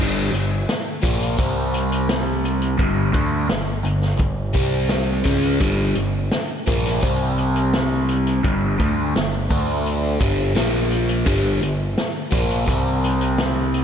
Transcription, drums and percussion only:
0.34 closed hi-hat
0.69 snare, closed hi-hat
1.03 kick, closed hi-hat
1.22 closed hi-hat
1.39 kick, closed hi-hat
1.74 closed hi-hat
1.92 closed hi-hat
2.09 snare, closed hi-hat
2.45 closed hi-hat
2.62 closed hi-hat
2.79 kick, closed hi-hat
3.14 kick, closed hi-hat
3.49 snare, closed hi-hat
3.85 closed hi-hat
4.02 snare
4.18 kick, closed hi-hat
4.55 kick, closed hi-hat
4.89 snare, closed hi-hat
5.24 kick, closed hi-hat
5.43 closed hi-hat
5.61 kick, closed hi-hat
5.95 closed hi-hat
6.31 snare, closed hi-hat
6.67 kick, closed hi-hat
6.86 snare, closed hi-hat
7.03 kick, closed hi-hat
7.38 closed hi-hat
7.56 closed hi-hat
7.73 snare, closed hi-hat
8.09 closed hi-hat
8.27 closed hi-hat
8.45 kick, closed hi-hat
8.80 kick, closed hi-hat
9.16 snare, closed hi-hat
9.51 kick, closed hi-hat
9.86 closed hi-hat
10.21 kick, closed hi-hat
10.56 snare, closed hi-hat
10.91 closed hi-hat
11.09 closed hi-hat
11.26 kick, closed hi-hat
11.62 closed hi-hat
11.97 snare, closed hi-hat
12.32 kick, closed hi-hat
12.51 closed hi-hat
12.68 kick, closed hi-hat
13.04 closed hi-hat
13.21 closed hi-hat
13.38 snare, closed hi-hat
13.74 closed hi-hat

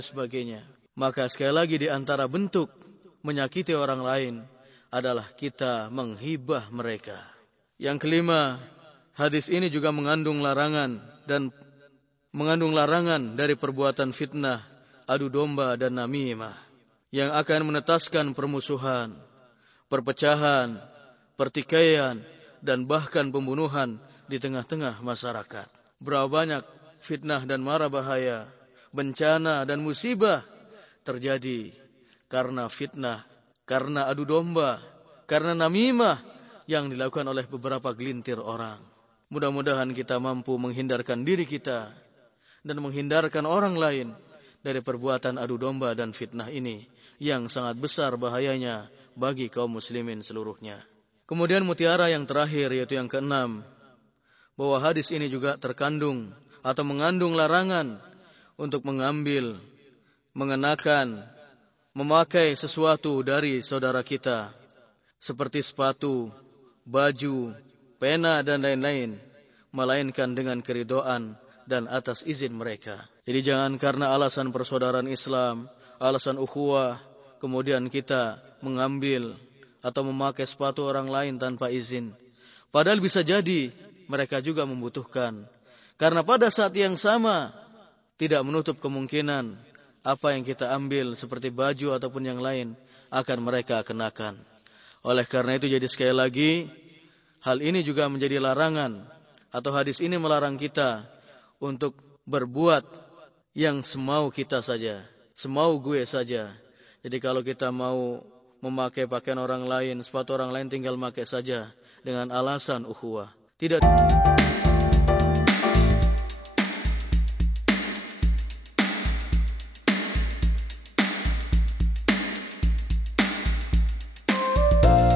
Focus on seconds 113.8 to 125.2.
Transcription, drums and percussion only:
113.82 kick, closed hi-hat
113.98 closed hi-hat
114.09 kick, closed hi-hat
114.26 closed hi-hat
114.38 snare, closed hi-hat
114.53 closed hi-hat
114.65 kick, closed hi-hat
114.80 closed hi-hat
114.92 kick, closed hi-hat
115.08 closed hi-hat
115.20 closed hi-hat
115.35 closed hi-hat
115.47 snare, closed hi-hat
115.63 closed hi-hat
115.75 kick, open hi-hat
115.90 kick, closed hi-hat
116.02 kick, closed hi-hat
116.18 closed hi-hat
116.30 closed hi-hat
116.45 closed hi-hat
116.58 snare, closed hi-hat
116.73 closed hi-hat
116.85 kick, closed hi-hat
117.00 closed hi-hat
117.12 kick, closed hi-hat
117.28 closed hi-hat
117.40 kick, closed hi-hat
117.56 closed hi-hat
117.68 snare, closed hi-hat
117.83 closed hi-hat
117.96 closed hi-hat
118.11 closed hi-hat
118.23 kick, closed hi-hat
118.38 closed hi-hat
118.50 closed hi-hat
118.66 closed hi-hat
118.78 snare, closed hi-hat
118.93 closed hi-hat
119.05 kick, closed hi-hat
119.21 closed hi-hat
119.33 kick, closed hi-hat
119.48 closed hi-hat
119.60 closed hi-hat
119.75 closed hi-hat
119.87 snare, closed hi-hat
120.03 closed hi-hat
120.15 kick, closed hi-hat
120.31 closed hi-hat
120.42 kick, closed hi-hat
120.58 closed hi-hat
120.70 closed hi-hat
120.86 closed hi-hat
120.98 snare, closed hi-hat
121.13 closed hi-hat
121.25 kick, closed hi-hat
121.40 closed hi-hat
121.53 kick, closed hi-hat
121.68 closed hi-hat
121.80 kick, closed hi-hat
121.96 closed hi-hat
122.08 snare, closed hi-hat
122.24 closed hi-hat
122.36 closed hi-hat
122.51 closed hi-hat
122.63 kick, closed hi-hat
122.78 closed hi-hat
122.90 kick, closed hi-hat
123.06 closed hi-hat
123.18 snare, closed hi-hat
123.34 closed hi-hat
123.46 kick, closed hi-hat
123.61 closed hi-hat
123.73 kick, closed hi-hat
123.89 closed hi-hat
124.01 closed hi-hat
124.16 closed hi-hat
124.28 snare, closed hi-hat
124.44 closed hi-hat
124.56 kick, closed hi-hat
124.71 kick, closed hi-hat
124.83 kick, closed hi-hat, crash
124.99 closed hi-hat
125.10 closed hi-hat

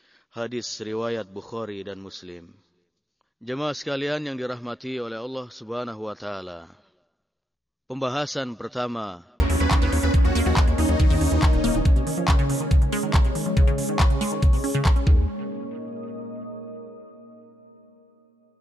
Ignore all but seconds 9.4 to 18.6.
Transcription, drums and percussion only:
9.50 open hi-hat
9.71 kick, clap, closed hi-hat
9.82 closed hi-hat
9.92 open hi-hat
10.03 closed hi-hat
10.14 kick, closed hi-hat
10.25 closed hi-hat
10.35 open hi-hat
10.46 closed hi-hat
10.57 kick, clap, closed hi-hat
10.68 closed hi-hat
10.78 open hi-hat
10.89 closed hi-hat
11.00 kick, closed hi-hat
11.10 open hi-hat
11.21 open hi-hat
11.32 closed hi-hat
11.42 kick, clap, closed hi-hat
11.53 closed hi-hat
11.64 open hi-hat
11.75 closed hi-hat
11.85 kick, closed hi-hat
11.96 closed hi-hat
12.07 open hi-hat
12.17 closed hi-hat
12.28 kick, clap, closed hi-hat
12.39 closed hi-hat
12.50 open hi-hat
12.60 closed hi-hat
12.71 kick, closed hi-hat
12.82 closed hi-hat
12.92 open hi-hat
13.03 closed hi-hat
13.14 kick, clap, closed hi-hat
13.25 closed hi-hat
13.35 open hi-hat
13.46 closed hi-hat
13.57 kick, closed hi-hat
13.67 closed hi-hat
13.78 open hi-hat
13.89 closed hi-hat
14.00 kick, clap, closed hi-hat
14.10 closed hi-hat
14.21 open hi-hat
14.42 kick, closed hi-hat
14.53 open hi-hat
14.64 open hi-hat
14.75 closed hi-hat
14.85 kick, clap, closed hi-hat
14.96 closed hi-hat
15.07 kick

